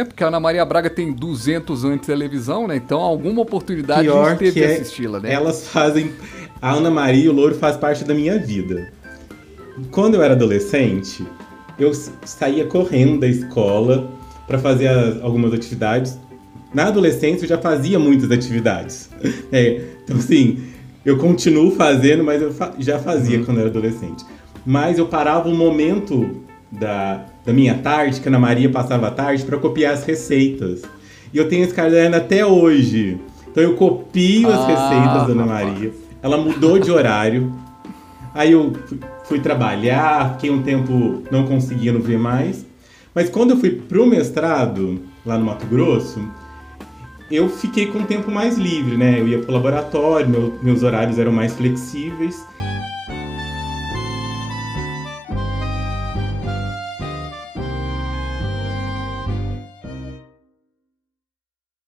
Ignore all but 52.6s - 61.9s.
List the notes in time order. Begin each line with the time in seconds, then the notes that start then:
Already playing: G1 G2 D3 G3 A#3 D4 G4 G5 G#5
52.81 G5
53.07 D2 D3 A3 C4 D4 F#4 F#5 A5
53.11 F#4
53.38 A5
53.89 A1 A2 D3 A3 C4 D4 F#4
53.93 F#4 C6
54.50 B5
54.75 D2 D3 A3 C4 D4 F#4 B5
55.05 D5
55.26 D#3 F#5
55.30 G1 G2 G3 C4 D#4 G4 G5
55.36 C5
55.61 D#5
56.15 G1 G2 D#3 G3 C4 D#4 G4 G5
56.43 G1 G2 F3 B3 D4 F4 G4 F5
56.47 F5
56.99 D2 D3 F3 B3 D4 F4 G4 D#5
57.32 D5
57.55 C2 C3 D#3 A#3 C4 D#4 A#4 G5
57.59 G4 C5
58.13 G#5
58.40 G1 G2 D#3 A#3 C4 D#4 A#4 G5
58.44 G4
59.26 G1 G2 F3 B3 D4 F4 G4 F5
59.84 C2 C4 D#4 A#4 D#5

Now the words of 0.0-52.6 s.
Porque a Ana Maria Braga tem 200 anos de televisão, né? Então, alguma oportunidade a Pior gente teve que de é, assisti-la, né? elas fazem. A Ana Maria e o Louro faz parte da minha vida. Quando eu era adolescente, eu saía correndo da escola para fazer as- algumas atividades. Na adolescência eu já fazia muitas atividades. É, então assim, eu continuo fazendo, mas eu fa- já fazia quando eu era adolescente. Mas eu parava um momento da, da minha tarde, que a Ana Maria passava a tarde, para copiar as receitas. E eu tenho esse caderno até hoje. Então eu copio as Ah, receitas da Ana rapaz. Maria. Ela mudou de horário. Aí eu fui, fui trabalhar, fiquei um tempo não conseguindo ver mais. Mas quando eu fui pro mestrado, lá no Mato Grosso, eu fiquei com um tempo mais livre, né? Eu ia pro laboratório, meu- meus horários eram mais flexíveis.